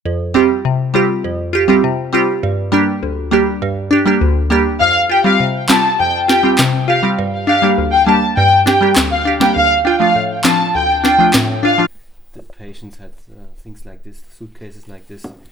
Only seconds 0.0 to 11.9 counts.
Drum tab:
CP |----------------|----------------|------x-----x---|------------x---|
SD |----------------|----------------|------o---o-o---|----------o-o--o|

CP |------x-----x---|
SD |------o---o-o---|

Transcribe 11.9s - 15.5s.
The patients had uh, things like this, suitcases like this,